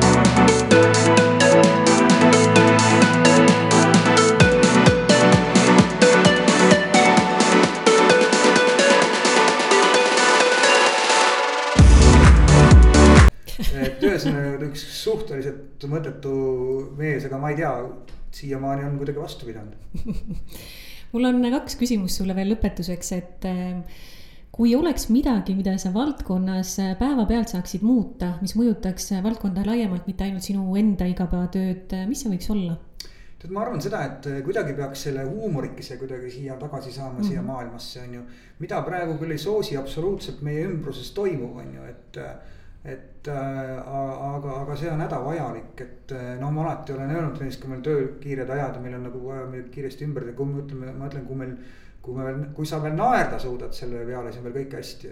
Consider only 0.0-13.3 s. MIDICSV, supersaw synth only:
0, 0, Header, 1, 2, 480
1, 0, Start_track
1, 0, Key_signature, 2, "major"
1, 0, Tempo, 461538
1, 739, Time_signature, 4, 2, 24, 8
1, 13815, End_track
2, 0, Start_track
2, 0, Title_t, "Supersaw synth"
2, 0, Program_c, 0, 81
2, 18, Note_on_c, 0, 57, 68
2, 18, Note_on_c, 0, 62, 69
2, 19, Note_on_c, 0, 54, 73
2, 19, Note_on_c, 0, 59, 70
2, 19, Note_on_c, 0, 66, 86
2, 229, Note_off_c, 0, 57, 0
2, 229, Note_off_c, 0, 62, 0
2, 230, Note_off_c, 0, 54, 0
2, 230, Note_off_c, 0, 59, 0
2, 230, Note_off_c, 0, 66, 0
2, 378, Note_on_c, 0, 54, 100
2, 378, Note_on_c, 0, 57, 96
2, 378, Note_on_c, 0, 59, 90
2, 378, Note_on_c, 0, 62, 93
2, 378, Note_on_c, 0, 69, 106
2, 510, Note_off_c, 0, 54, 0
2, 510, Note_off_c, 0, 57, 0
2, 510, Note_off_c, 0, 59, 0
2, 510, Note_off_c, 0, 62, 0
2, 510, Note_off_c, 0, 69, 0
2, 739, Note_on_c, 0, 59, 92
2, 739, Note_on_c, 0, 64, 81
2, 740, Note_on_c, 0, 69, 97
2, 1070, Note_off_c, 0, 64, 0
2, 1071, Note_off_c, 0, 59, 0
2, 1071, Note_off_c, 0, 69, 0
2, 1098, Note_on_c, 0, 71, 93
2, 1099, Note_on_c, 0, 59, 83
2, 1099, Note_on_c, 0, 64, 77
2, 1230, Note_off_c, 0, 71, 0
2, 1231, Note_off_c, 0, 59, 0
2, 1231, Note_off_c, 0, 64, 0
2, 1459, Note_on_c, 0, 59, 86
2, 1459, Note_on_c, 0, 64, 81
2, 1459, Note_on_c, 0, 69, 98
2, 1670, Note_off_c, 0, 59, 0
2, 1670, Note_off_c, 0, 64, 0
2, 1670, Note_off_c, 0, 69, 0
2, 1938, Note_on_c, 0, 67, 84
2, 1939, Note_on_c, 0, 59, 77
2, 1939, Note_on_c, 0, 64, 68
2, 2149, Note_off_c, 0, 64, 0
2, 2149, Note_off_c, 0, 67, 0
2, 2150, Note_off_c, 0, 59, 0
2, 2297, Note_on_c, 0, 69, 111
2, 2298, Note_on_c, 0, 59, 99
2, 2298, Note_on_c, 0, 64, 91
2, 2430, Note_off_c, 0, 59, 0
2, 2430, Note_off_c, 0, 64, 0
2, 2430, Note_off_c, 0, 69, 0
2, 2657, Note_on_c, 0, 59, 92
2, 2657, Note_on_c, 0, 69, 99
2, 2658, Note_on_c, 0, 64, 80
2, 2990, Note_off_c, 0, 59, 0
2, 2990, Note_off_c, 0, 64, 0
2, 2990, Note_off_c, 0, 69, 0
2, 3017, Note_on_c, 0, 59, 86
2, 3017, Note_on_c, 0, 64, 74
2, 3017, Note_on_c, 0, 71, 93
2, 3150, Note_off_c, 0, 59, 0
2, 3150, Note_off_c, 0, 64, 0
2, 3150, Note_off_c, 0, 71, 0
2, 3376, Note_on_c, 0, 59, 85
2, 3376, Note_on_c, 0, 69, 98
2, 3377, Note_on_c, 0, 64, 83
2, 3588, Note_off_c, 0, 59, 0
2, 3588, Note_off_c, 0, 69, 0
2, 3589, Note_off_c, 0, 64, 0
2, 3856, Note_on_c, 0, 59, 76
2, 3856, Note_on_c, 0, 64, 73
2, 3856, Note_on_c, 0, 67, 85
2, 4068, Note_off_c, 0, 59, 0
2, 4068, Note_off_c, 0, 64, 0
2, 4068, Note_off_c, 0, 67, 0
2, 4216, Note_on_c, 0, 59, 100
2, 4216, Note_on_c, 0, 64, 93
2, 4216, Note_on_c, 0, 69, 112
2, 4349, Note_off_c, 0, 59, 0
2, 4349, Note_off_c, 0, 64, 0
2, 4349, Note_off_c, 0, 69, 0
2, 4576, Note_on_c, 0, 57, 77
2, 4577, Note_on_c, 0, 54, 81
2, 4577, Note_on_c, 0, 59, 75
2, 4577, Note_on_c, 0, 62, 78
2, 4577, Note_on_c, 0, 69, 95
2, 4909, Note_off_c, 0, 54, 0
2, 4909, Note_off_c, 0, 57, 0
2, 4909, Note_off_c, 0, 59, 0
2, 4909, Note_off_c, 0, 62, 0
2, 4909, Note_off_c, 0, 69, 0
2, 4937, Note_on_c, 0, 54, 76
2, 4937, Note_on_c, 0, 57, 72
2, 4937, Note_on_c, 0, 59, 72
2, 4937, Note_on_c, 0, 71, 85
2, 4938, Note_on_c, 0, 62, 69
2, 5070, Note_off_c, 0, 54, 0
2, 5070, Note_off_c, 0, 57, 0
2, 5070, Note_off_c, 0, 59, 0
2, 5070, Note_off_c, 0, 62, 0
2, 5070, Note_off_c, 0, 71, 0
2, 5297, Note_on_c, 0, 54, 83
2, 5297, Note_on_c, 0, 57, 74
2, 5297, Note_on_c, 0, 59, 72
2, 5297, Note_on_c, 0, 62, 72
2, 5297, Note_on_c, 0, 69, 93
2, 5508, Note_off_c, 0, 59, 0
2, 5509, Note_off_c, 0, 54, 0
2, 5509, Note_off_c, 0, 57, 0
2, 5509, Note_off_c, 0, 62, 0
2, 5509, Note_off_c, 0, 69, 0
2, 5538, Note_on_c, 0, 54, 89
2, 5538, Note_on_c, 0, 57, 81
2, 5538, Note_on_c, 0, 59, 81
2, 5538, Note_on_c, 0, 62, 79
2, 5538, Note_on_c, 0, 69, 97
2, 5870, Note_off_c, 0, 54, 0
2, 5870, Note_off_c, 0, 57, 0
2, 5870, Note_off_c, 0, 59, 0
2, 5870, Note_off_c, 0, 62, 0
2, 5870, Note_off_c, 0, 69, 0
2, 5898, Note_on_c, 0, 71, 86
2, 5899, Note_on_c, 0, 54, 79
2, 5899, Note_on_c, 0, 57, 71
2, 5899, Note_on_c, 0, 59, 70
2, 5899, Note_on_c, 0, 62, 69
2, 6030, Note_off_c, 0, 71, 0
2, 6031, Note_off_c, 0, 54, 0
2, 6031, Note_off_c, 0, 57, 0
2, 6031, Note_off_c, 0, 59, 0
2, 6031, Note_off_c, 0, 62, 0
2, 6258, Note_on_c, 0, 59, 81
2, 6258, Note_on_c, 0, 69, 97
2, 6259, Note_on_c, 0, 54, 85
2, 6259, Note_on_c, 0, 57, 81
2, 6259, Note_on_c, 0, 62, 81
2, 6469, Note_off_c, 0, 57, 0
2, 6469, Note_off_c, 0, 59, 0
2, 6469, Note_off_c, 0, 62, 0
2, 6469, Note_off_c, 0, 69, 0
2, 6470, Note_off_c, 0, 54, 0
2, 6499, Note_on_c, 0, 54, 82
2, 6500, Note_on_c, 0, 57, 82
2, 6500, Note_on_c, 0, 59, 79
2, 6500, Note_on_c, 0, 62, 77
2, 6500, Note_on_c, 0, 69, 94
2, 6831, Note_off_c, 0, 54, 0
2, 6831, Note_off_c, 0, 57, 0
2, 6831, Note_off_c, 0, 59, 0
2, 6831, Note_off_c, 0, 62, 0
2, 6831, Note_off_c, 0, 69, 0
2, 6859, Note_on_c, 0, 54, 77
2, 6859, Note_on_c, 0, 62, 71
2, 6859, Note_on_c, 0, 71, 92
2, 6860, Note_on_c, 0, 57, 74
2, 6860, Note_on_c, 0, 59, 75
2, 6991, Note_off_c, 0, 54, 0
2, 6991, Note_off_c, 0, 57, 0
2, 6991, Note_off_c, 0, 59, 0
2, 6991, Note_off_c, 0, 62, 0
2, 6991, Note_off_c, 0, 71, 0
2, 7219, Note_on_c, 0, 54, 85
2, 7219, Note_on_c, 0, 57, 76
2, 7219, Note_on_c, 0, 59, 73
2, 7219, Note_on_c, 0, 62, 76
2, 7219, Note_on_c, 0, 69, 95
2, 7430, Note_off_c, 0, 54, 0
2, 7430, Note_off_c, 0, 57, 0
2, 7430, Note_off_c, 0, 59, 0
2, 7430, Note_off_c, 0, 62, 0
2, 7430, Note_off_c, 0, 69, 0
2, 7459, Note_on_c, 0, 57, 83
2, 7459, Note_on_c, 0, 62, 85
2, 7460, Note_on_c, 0, 54, 89
2, 7460, Note_on_c, 0, 59, 82
2, 7460, Note_on_c, 0, 69, 99
2, 7791, Note_off_c, 0, 54, 0
2, 7791, Note_off_c, 0, 57, 0
2, 7791, Note_off_c, 0, 59, 0
2, 7791, Note_off_c, 0, 62, 0
2, 7791, Note_off_c, 0, 69, 0
2, 7819, Note_on_c, 0, 54, 81
2, 7819, Note_on_c, 0, 62, 74
2, 7820, Note_on_c, 0, 57, 71
2, 7820, Note_on_c, 0, 59, 72
2, 7820, Note_on_c, 0, 71, 92
2, 7951, Note_off_c, 0, 54, 0
2, 7951, Note_off_c, 0, 57, 0
2, 7951, Note_off_c, 0, 59, 0
2, 7951, Note_off_c, 0, 62, 0
2, 7951, Note_off_c, 0, 71, 0
2, 8180, Note_on_c, 0, 54, 93
2, 8180, Note_on_c, 0, 57, 80
2, 8180, Note_on_c, 0, 59, 83
2, 8180, Note_on_c, 0, 62, 80
2, 8180, Note_on_c, 0, 69, 98
2, 8390, Note_off_c, 0, 54, 0
2, 8390, Note_off_c, 0, 57, 0
2, 8390, Note_off_c, 0, 59, 0
2, 8390, Note_off_c, 0, 62, 0
2, 8390, Note_off_c, 0, 69, 0
2, 8420, Note_on_c, 0, 54, 85
2, 8420, Note_on_c, 0, 57, 83
2, 8420, Note_on_c, 0, 59, 79
2, 8420, Note_on_c, 0, 62, 80
2, 8420, Note_on_c, 0, 69, 97
2, 8751, Note_off_c, 0, 54, 0
2, 8751, Note_off_c, 0, 57, 0
2, 8751, Note_off_c, 0, 59, 0
2, 8751, Note_off_c, 0, 62, 0
2, 8751, Note_off_c, 0, 69, 0
2, 8779, Note_on_c, 0, 54, 87
2, 8779, Note_on_c, 0, 57, 77
2, 8779, Note_on_c, 0, 59, 79
2, 8779, Note_on_c, 0, 62, 75
2, 8779, Note_on_c, 0, 71, 88
2, 8880, Note_off_c, 0, 54, 0
2, 8880, Note_off_c, 0, 57, 0
2, 8880, Note_off_c, 0, 59, 0
2, 8880, Note_off_c, 0, 62, 0
2, 8880, Note_off_c, 0, 71, 0
2, 8899, Note_on_c, 0, 54, 93
2, 8899, Note_on_c, 0, 57, 87
2, 8899, Note_on_c, 0, 59, 82
2, 8899, Note_on_c, 0, 62, 85
2, 8899, Note_on_c, 0, 69, 101
2, 9230, Note_off_c, 0, 59, 0
2, 9230, Note_off_c, 0, 69, 0
2, 9231, Note_off_c, 0, 54, 0
2, 9231, Note_off_c, 0, 57, 0
2, 9231, Note_off_c, 0, 62, 0
2, 9257, Note_on_c, 0, 59, 83
2, 9257, Note_on_c, 0, 71, 100
2, 9258, Note_on_c, 0, 54, 85
2, 9258, Note_on_c, 0, 57, 81
2, 9258, Note_on_c, 0, 62, 78
2, 9359, Note_off_c, 0, 54, 0
2, 9359, Note_off_c, 0, 57, 0
2, 9359, Note_off_c, 0, 59, 0
2, 9359, Note_off_c, 0, 62, 0
2, 9359, Note_off_c, 0, 71, 0
2, 9378, Note_on_c, 0, 54, 94
2, 9378, Note_on_c, 0, 57, 84
2, 9378, Note_on_c, 0, 59, 91
2, 9378, Note_on_c, 0, 62, 85
2, 9378, Note_on_c, 0, 69, 104
2, 9710, Note_off_c, 0, 54, 0
2, 9710, Note_off_c, 0, 57, 0
2, 9710, Note_off_c, 0, 59, 0
2, 9710, Note_off_c, 0, 62, 0
2, 9710, Note_off_c, 0, 69, 0
2, 9737, Note_on_c, 0, 57, 77
2, 9737, Note_on_c, 0, 71, 95
2, 9738, Note_on_c, 0, 54, 84
2, 9738, Note_on_c, 0, 59, 79
2, 9738, Note_on_c, 0, 62, 79
2, 9839, Note_off_c, 0, 54, 0
2, 9839, Note_off_c, 0, 57, 0
2, 9839, Note_off_c, 0, 71, 0
2, 9840, Note_off_c, 0, 59, 0
2, 9840, Note_off_c, 0, 62, 0
2, 9857, Note_on_c, 0, 54, 92
2, 9857, Note_on_c, 0, 57, 84
2, 9857, Note_on_c, 0, 59, 86
2, 9857, Note_on_c, 0, 62, 86
2, 9857, Note_on_c, 0, 69, 104
2, 10189, Note_off_c, 0, 54, 0
2, 10189, Note_off_c, 0, 59, 0
2, 10189, Note_off_c, 0, 62, 0
2, 10189, Note_off_c, 0, 69, 0
2, 10190, Note_off_c, 0, 57, 0
2, 10218, Note_on_c, 0, 54, 85
2, 10218, Note_on_c, 0, 57, 74
2, 10218, Note_on_c, 0, 59, 77
2, 10218, Note_on_c, 0, 62, 78
2, 10218, Note_on_c, 0, 71, 93
2, 10319, Note_off_c, 0, 57, 0
2, 10319, Note_off_c, 0, 59, 0
2, 10319, Note_off_c, 0, 71, 0
2, 10320, Note_off_c, 0, 54, 0
2, 10320, Note_off_c, 0, 62, 0
2, 10336, Note_on_c, 0, 54, 92
2, 10336, Note_on_c, 0, 59, 84
2, 10336, Note_on_c, 0, 62, 86
2, 10336, Note_on_c, 0, 69, 102
2, 10337, Note_on_c, 0, 57, 83
2, 10558, Note_off_c, 0, 59, 0
2, 10558, Note_off_c, 0, 62, 0
2, 10559, Note_off_c, 0, 54, 0
2, 10559, Note_off_c, 0, 57, 0
2, 10559, Note_off_c, 0, 69, 0
2, 10575, Note_on_c, 0, 59, 92
2, 10575, Note_on_c, 0, 69, 109
2, 10576, Note_on_c, 0, 54, 98
2, 10576, Note_on_c, 0, 57, 90
2, 10576, Note_on_c, 0, 62, 89
2, 10798, Note_off_c, 0, 54, 0
2, 10798, Note_off_c, 0, 57, 0
2, 10798, Note_off_c, 0, 59, 0
2, 10798, Note_off_c, 0, 69, 0
2, 10799, Note_off_c, 0, 62, 0
2, 10815, Note_on_c, 0, 59, 89
2, 10816, Note_on_c, 0, 54, 97
2, 10816, Note_on_c, 0, 57, 90
2, 10816, Note_on_c, 0, 69, 104
2, 10817, Note_on_c, 0, 62, 87
2, 11038, Note_off_c, 0, 59, 0
2, 11038, Note_off_c, 0, 69, 0
2, 11039, Note_off_c, 0, 54, 0
2, 11039, Note_off_c, 0, 57, 0
2, 11039, Note_off_c, 0, 62, 0
2, 11056, Note_on_c, 0, 54, 100
2, 11056, Note_on_c, 0, 57, 90
2, 11056, Note_on_c, 0, 59, 88
2, 11056, Note_on_c, 0, 62, 91
2, 11056, Note_on_c, 0, 69, 103
2, 11278, Note_off_c, 0, 54, 0
2, 11278, Note_off_c, 0, 57, 0
2, 11278, Note_off_c, 0, 59, 0
2, 11278, Note_off_c, 0, 69, 0
2, 11279, Note_off_c, 0, 62, 0
2, 11295, Note_on_c, 0, 57, 90
2, 11295, Note_on_c, 0, 62, 93
2, 11295, Note_on_c, 0, 69, 106
2, 11296, Note_on_c, 0, 54, 95
2, 11296, Note_on_c, 0, 59, 89
2, 11518, Note_off_c, 0, 54, 0
2, 11518, Note_off_c, 0, 57, 0
2, 11518, Note_off_c, 0, 59, 0
2, 11518, Note_off_c, 0, 62, 0
2, 11518, Note_off_c, 0, 69, 0
2, 11535, Note_on_c, 0, 54, 98
2, 11535, Note_on_c, 0, 57, 89
2, 11535, Note_on_c, 0, 59, 89
2, 11535, Note_on_c, 0, 62, 88
2, 11535, Note_on_c, 0, 69, 102
2, 11758, Note_off_c, 0, 54, 0
2, 11758, Note_off_c, 0, 57, 0
2, 11758, Note_off_c, 0, 59, 0
2, 11758, Note_off_c, 0, 62, 0
2, 11758, Note_off_c, 0, 69, 0
2, 12257, Note_on_c, 0, 54, 89
2, 12257, Note_on_c, 0, 57, 83
2, 12257, Note_on_c, 0, 69, 102
2, 12258, Note_on_c, 0, 59, 86
2, 12258, Note_on_c, 0, 62, 85
2, 12590, Note_off_c, 0, 54, 0
2, 12590, Note_off_c, 0, 57, 0
2, 12590, Note_off_c, 0, 59, 0
2, 12590, Note_off_c, 0, 62, 0
2, 12590, Note_off_c, 0, 69, 0
2, 12617, Note_on_c, 0, 57, 80
2, 12617, Note_on_c, 0, 59, 79
2, 12617, Note_on_c, 0, 62, 76
2, 12617, Note_on_c, 0, 71, 93
2, 12618, Note_on_c, 0, 54, 87
2, 12750, Note_off_c, 0, 54, 0
2, 12750, Note_off_c, 0, 57, 0
2, 12750, Note_off_c, 0, 59, 0
2, 12750, Note_off_c, 0, 62, 0
2, 12750, Note_off_c, 0, 71, 0
2, 12977, Note_on_c, 0, 54, 89
2, 12977, Note_on_c, 0, 57, 83
2, 12977, Note_on_c, 0, 59, 79
2, 12977, Note_on_c, 0, 62, 80
2, 12977, Note_on_c, 0, 69, 97
2, 13188, Note_off_c, 0, 54, 0
2, 13188, Note_off_c, 0, 57, 0
2, 13188, Note_off_c, 0, 59, 0
2, 13188, Note_off_c, 0, 69, 0
2, 13189, Note_off_c, 0, 62, 0
2, 13457, Note_on_c, 0, 54, 74
2, 13457, Note_on_c, 0, 57, 71
2, 13457, Note_on_c, 0, 59, 68
2, 13457, Note_on_c, 0, 62, 70
2, 13457, Note_on_c, 0, 66, 82
2, 13668, Note_off_c, 0, 57, 0
2, 13669, Note_off_c, 0, 54, 0
2, 13669, Note_off_c, 0, 59, 0
2, 13669, Note_off_c, 0, 62, 0
2, 13669, Note_off_c, 0, 66, 0
2, 13815, End_track
0, 0, End_of_file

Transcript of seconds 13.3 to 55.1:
et ühesõnaga üks suhteliselt mõttetu mees, aga ma ei tea, siiamaani on kuidagi vastu pidanud mul on kaks küsimust sulle veel lõpetuseks, et kui oleks midagi, mida sa valdkonnas päevapealt saaksid muuta, mis mõjutaks valdkonda laiemalt, mitte ainult sinu enda igapäevatööd, mis see võiks olla? Tead, ma arvan seda, et eh, kuidagi peaks selle huumorikese kuidagi siia tagasi saama mm, -hmm. siia maailmasse on ju. mida praegu küll ei soosi absoluutselt meie ümbruses toimub, on ju, et. et äh, aga, aga see on hädavajalik, et no ma alati olen öelnud näiteks, kui meil tööl kiired ajad ja meil on nagu vaja midagi kiiresti ümber teha, kui me ütleme, ma ütlen, kui meil. kui me veel, kui sa veel naerda suudad selle peale, siis on veel kõik hästi,